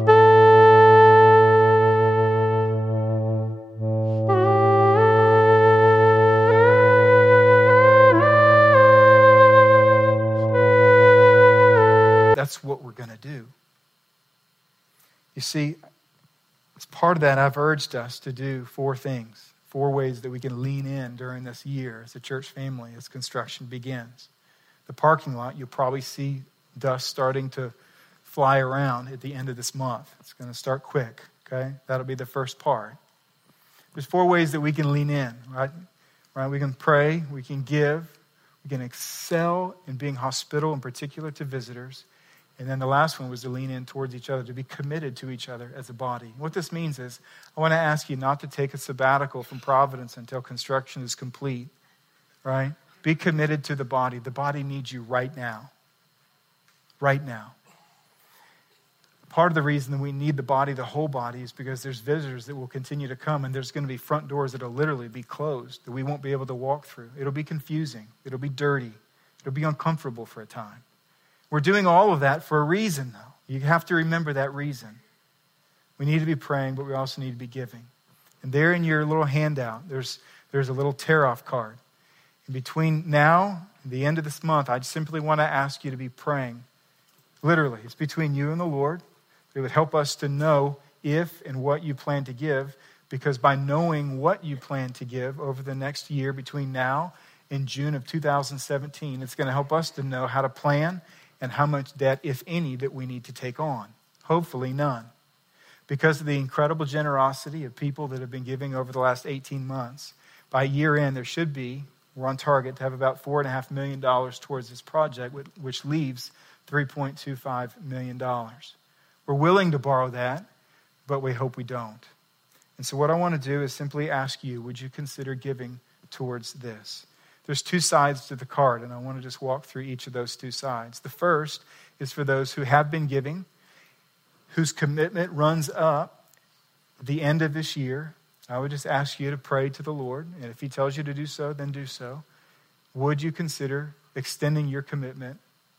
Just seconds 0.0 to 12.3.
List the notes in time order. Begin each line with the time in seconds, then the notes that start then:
Already playing: A2
0.08 A4
3.72 A2
4.29 G4
4.35 F#4
4.45 G4
4.98 A4
6.51 A#4
6.70 B4
7.70 B4
7.81 C5
8.13 E4
8.21 D5
8.74 C5
10.51 B4
11.78 A4